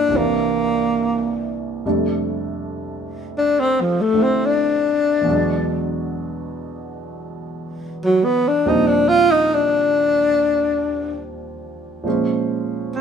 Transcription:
0, 0, Header, 1, 3, 480
1, 0, Start_track
1, 0, Tempo, 852273
1, 1036, Time_signature, 4, 2, 24, 8
1, 7326, End_track
2, 0, Start_track
2, 0, Title_t, "Tenor saxophone"
2, 0, Program_c, 0, 66
2, 0, Note_on_c, 0, 62, 72
2, 95, Note_on_c, 0, 58, 60
2, 104, Note_off_c, 0, 62, 0
2, 894, Note_off_c, 0, 58, 0
2, 1902, Note_on_c, 0, 62, 64
2, 2025, Note_on_c, 0, 60, 72
2, 2034, Note_off_c, 0, 62, 0
2, 2146, Note_on_c, 0, 53, 57
2, 2154, Note_off_c, 0, 60, 0
2, 2257, Note_on_c, 0, 57, 74
2, 2266, Note_off_c, 0, 53, 0
2, 2383, Note_on_c, 0, 60, 62
2, 2391, Note_off_c, 0, 57, 0
2, 2510, Note_on_c, 0, 62, 65
2, 2519, Note_off_c, 0, 60, 0
2, 3296, Note_off_c, 0, 62, 0
2, 4532, Note_on_c, 0, 54, 67
2, 4643, Note_on_c, 0, 59, 70
2, 4652, Note_off_c, 0, 54, 0
2, 4777, Note_on_c, 0, 62, 61
2, 4785, Note_off_c, 0, 59, 0
2, 4891, Note_on_c, 0, 63, 68
2, 4899, Note_off_c, 0, 62, 0
2, 4996, Note_on_c, 0, 62, 74
2, 5005, Note_off_c, 0, 63, 0
2, 5115, Note_on_c, 0, 65, 93
2, 5124, Note_off_c, 0, 62, 0
2, 5246, Note_on_c, 0, 63, 78
2, 5254, Note_off_c, 0, 65, 0
2, 5375, Note_on_c, 0, 62, 62
2, 5383, Note_off_c, 0, 63, 0
2, 6319, Note_off_c, 0, 62, 0
2, 7293, Note_on_c, 0, 61, 59
2, 7326, Note_off_c, 0, 61, 0
2, 7326, End_track
3, 0, Start_track
3, 0, Title_t, "Grand piano"
3, 0, Program_c, 1, 0
3, 0, Control_c, 1, 64, 127
3, 0, Note_on_c, 1, 43, 43
3, 0, Note_on_c, 1, 50, 36
3, 0, Note_on_c, 1, 53, 37
3, 0, Note_on_c, 1, 58, 38
3, 0, Note_on_c, 1, 69, 45
3, 48, Note_on_c, 1, 36, 41
3, 58, Note_on_c, 1, 48, 37
3, 67, Note_off_c, 1, 43, 0
3, 67, Note_off_c, 1, 50, 0
3, 67, Note_off_c, 1, 53, 0
3, 68, Note_off_c, 1, 69, 0
3, 69, Note_off_c, 1, 58, 0
3, 73, Control_c, 1, 64, 0
3, 79, Note_on_c, 1, 52, 36
3, 90, Note_on_c, 1, 58, 37
3, 107, Note_on_c, 1, 62, 47
3, 176, Control_c, 1, 64, 127
3, 1027, Note_off_c, 1, 36, 0
3, 1032, Note_off_c, 1, 48, 0
3, 1042, Note_off_c, 1, 52, 0
3, 1043, Control_c, 1, 64, 0
3, 1044, Note_on_c, 1, 41, 45
3, 1045, Note_on_c, 1, 48, 45
3, 1046, Note_off_c, 1, 62, 0
3, 1046, Note_on_c, 1, 55, 41
3, 1048, Note_off_c, 1, 58, 0
3, 1049, Note_on_c, 1, 57, 45
3, 1054, Note_on_c, 1, 62, 46
3, 1144, Control_c, 1, 64, 127
3, 2329, Note_off_c, 1, 57, 0
3, 2330, Note_on_c, 1, 50, 36
3, 2337, Note_on_c, 1, 57, 33
3, 2342, Note_on_c, 1, 60, 33
3, 2348, Note_on_c, 1, 64, 41
3, 2937, Note_on_c, 1, 40, 44
3, 2955, Note_on_c, 1, 47, 49
3, 2961, Note_off_c, 1, 41, 0
3, 2961, Note_off_c, 1, 48, 0
3, 2961, Note_off_c, 1, 50, 0
3, 2962, Note_off_c, 1, 55, 0
3, 2964, Note_off_c, 1, 57, 0
3, 2965, Control_c, 1, 64, 0
3, 2966, Note_off_c, 1, 60, 0
3, 2966, Note_off_c, 1, 62, 0
3, 2969, Note_off_c, 1, 64, 0
3, 2973, Note_on_c, 1, 54, 48
3, 2984, Note_on_c, 1, 56, 45
3, 3000, Note_on_c, 1, 62, 50
3, 3079, Control_c, 1, 64, 127
3, 4860, Note_off_c, 1, 40, 0
3, 4869, Note_off_c, 1, 47, 0
3, 4876, Note_off_c, 1, 62, 0
3, 4876, Control_c, 1, 64, 0
3, 4877, Note_on_c, 1, 39, 53
3, 4878, Note_off_c, 1, 54, 0
3, 4878, Note_on_c, 1, 46, 46
3, 4878, Note_on_c, 1, 53, 47
3, 4879, Note_on_c, 1, 55, 46
3, 4880, Note_on_c, 1, 60, 47
3, 4883, Note_off_c, 1, 56, 0
3, 4884, Note_on_c, 1, 62, 54
3, 4978, Control_c, 1, 64, 127
3, 6770, Note_off_c, 1, 53, 0
3, 6771, Note_off_c, 1, 46, 0
3, 6779, Note_on_c, 1, 46, 47
3, 6779, Note_on_c, 1, 53, 45
3, 6789, Note_off_c, 1, 39, 0
3, 6790, Note_off_c, 1, 55, 0
3, 6790, Note_on_c, 1, 56, 46
3, 6791, Note_off_c, 1, 60, 0
3, 6793, Note_off_c, 1, 62, 0
3, 6794, Control_c, 1, 64, 0
3, 6795, Note_on_c, 1, 72, 40
3, 6804, Note_on_c, 1, 61, 47
3, 6883, Control_c, 1, 64, 127
3, 7326, Note_off_c, 1, 46, 0
3, 7326, Note_off_c, 1, 53, 0
3, 7326, Note_off_c, 1, 56, 0
3, 7326, Note_off_c, 1, 61, 0
3, 7326, Note_off_c, 1, 72, 0
3, 7326, End_track
0, 0, End_of_file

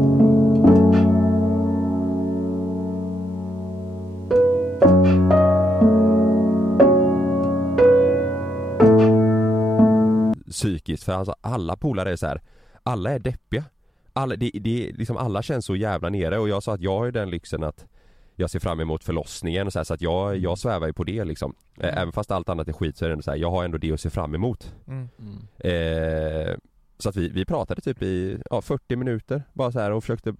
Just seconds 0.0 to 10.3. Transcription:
0, 0, Header, 1, 2, 480
1, 0, Start_track
1, 0, Tempo, 1029160
1, 327, Time_signature, 4, 2, 24, 8
1, 2252, Tempo, 988468
1, 4926, End_track
2, 0, Start_track
2, 0, Title_t, "Felt piano"
2, 0, Program_c, 0, 0
2, 0, Control_c, 0, 64, 127
2, 0, Note_on_c, 0, 49, 38
2, 0, Note_on_c, 0, 57, 36
2, 0, Note_on_c, 0, 71, 65
2, 91, Note_off_c, 0, 57, 0
2, 91, Note_on_c, 0, 57, 40
2, 230, Note_off_c, 0, 49, 0
2, 297, Note_off_c, 0, 57, 0
2, 298, Note_on_c, 0, 42, 43
2, 304, Note_on_c, 0, 57, 33
2, 311, Note_on_c, 0, 61, 33
2, 314, Note_on_c, 0, 69, 62
2, 317, Note_off_c, 0, 71, 0
2, 335, Control_c, 0, 64, 0
2, 423, Control_c, 0, 64, 127
2, 2009, Note_on_c, 0, 71, 65
2, 2010, Note_off_c, 0, 69, 0
2, 2220, Note_off_c, 0, 42, 0
2, 2223, Note_off_c, 0, 57, 0
2, 2226, Note_off_c, 0, 61, 0
2, 2247, Note_on_c, 0, 73, 64
2, 2249, Note_off_c, 0, 71, 0
2, 2260, Note_on_c, 0, 42, 47
2, 2262, Control_c, 0, 64, 0
2, 2345, Control_c, 0, 64, 127
2, 2484, Note_on_c, 0, 75, 68
2, 2490, Note_off_c, 0, 73, 0
2, 2728, Note_on_c, 0, 57, 41
2, 3204, Note_off_c, 0, 75, 0
2, 3208, Note_on_c, 0, 73, 67
2, 3215, Note_on_c, 0, 61, 37
2, 3215, Note_on_c, 0, 66, 39
2, 3501, Note_off_c, 0, 57, 0
2, 3686, Note_on_c, 0, 71, 80
2, 3696, Note_off_c, 0, 73, 0
2, 4167, Note_off_c, 0, 42, 0
2, 4167, Note_off_c, 0, 61, 0
2, 4167, Note_off_c, 0, 66, 0
2, 4178, Note_off_c, 0, 71, 0
2, 4180, Note_on_c, 0, 69, 73
2, 4189, Note_on_c, 0, 45, 53
2, 4191, Control_c, 0, 64, 0
2, 4261, Control_c, 0, 64, 127
2, 4660, Note_on_c, 0, 57, 47
2, 4926, Note_off_c, 0, 45, 0
2, 4926, Note_off_c, 0, 57, 0
2, 4926, Note_off_c, 0, 69, 0
2, 4926, End_track
0, 0, End_of_file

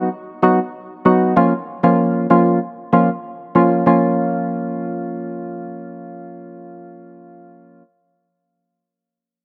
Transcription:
0, 0, Header, 1, 2, 480
1, 0, Start_track
1, 0, Tempo, 625000
1, 1050, Time_signature, 4, 2, 24, 8
1, 7256, End_track
2, 0, Start_track
2, 0, Title_t, "Synth stab"
2, 0, Program_c, 0, 62
2, 326, Note_on_c, 0, 54, 74
2, 327, Note_on_c, 0, 59, 68
2, 329, Note_on_c, 0, 63, 71
2, 331, Note_on_c, 0, 66, 86
2, 454, Note_off_c, 0, 54, 0
2, 455, Note_off_c, 0, 59, 0
2, 456, Note_off_c, 0, 63, 0
2, 457, Note_off_c, 0, 66, 0
2, 807, Note_on_c, 0, 54, 74
2, 809, Note_on_c, 0, 59, 69
2, 811, Note_on_c, 0, 63, 68
2, 812, Note_on_c, 0, 66, 86
2, 1029, Note_off_c, 0, 54, 0
2, 1030, Note_off_c, 0, 59, 0
2, 1031, Note_off_c, 0, 63, 0
2, 1032, Note_off_c, 0, 66, 0
2, 1047, Note_on_c, 0, 53, 87
2, 1048, Note_on_c, 0, 58, 85
2, 1050, Note_on_c, 0, 61, 82
2, 1051, Note_on_c, 0, 65, 99
2, 1175, Note_off_c, 0, 53, 0
2, 1176, Note_off_c, 0, 58, 0
2, 1176, Note_off_c, 0, 61, 0
2, 1177, Note_off_c, 0, 65, 0
2, 1407, Note_on_c, 0, 53, 78
2, 1409, Note_on_c, 0, 58, 71
2, 1411, Note_on_c, 0, 61, 68
2, 1412, Note_on_c, 0, 65, 84
2, 1740, Note_off_c, 0, 53, 0
2, 1741, Note_off_c, 0, 58, 0
2, 1741, Note_off_c, 0, 61, 0
2, 1742, Note_off_c, 0, 65, 0
2, 1766, Note_on_c, 0, 53, 76
2, 1767, Note_on_c, 0, 58, 70
2, 1770, Note_on_c, 0, 61, 72
2, 1771, Note_on_c, 0, 65, 88
2, 1989, Note_off_c, 0, 53, 0
2, 1989, Note_off_c, 0, 58, 0
2, 1991, Note_off_c, 0, 61, 0
2, 1991, Note_off_c, 0, 65, 0
2, 2247, Note_on_c, 0, 53, 78
2, 2249, Note_on_c, 0, 58, 68
2, 2250, Note_on_c, 0, 61, 65
2, 2251, Note_on_c, 0, 65, 82
2, 2375, Note_off_c, 0, 53, 0
2, 2376, Note_off_c, 0, 58, 0
2, 2376, Note_off_c, 0, 61, 0
2, 2377, Note_off_c, 0, 65, 0
2, 2726, Note_on_c, 0, 53, 78
2, 2728, Note_on_c, 0, 58, 69
2, 2730, Note_on_c, 0, 61, 69
2, 2731, Note_on_c, 0, 65, 82
2, 2949, Note_off_c, 0, 53, 0
2, 2950, Note_off_c, 0, 58, 0
2, 2951, Note_off_c, 0, 61, 0
2, 2951, Note_off_c, 0, 65, 0
2, 2966, Note_on_c, 0, 53, 83
2, 2968, Note_on_c, 0, 58, 76
2, 2971, Note_on_c, 0, 61, 77
2, 2973, Note_on_c, 0, 65, 90
2, 6009, Note_off_c, 0, 53, 0
2, 6010, Note_off_c, 0, 58, 0
2, 6012, Note_off_c, 0, 61, 0
2, 6013, Note_off_c, 0, 65, 0
2, 7256, End_track
0, 0, End_of_file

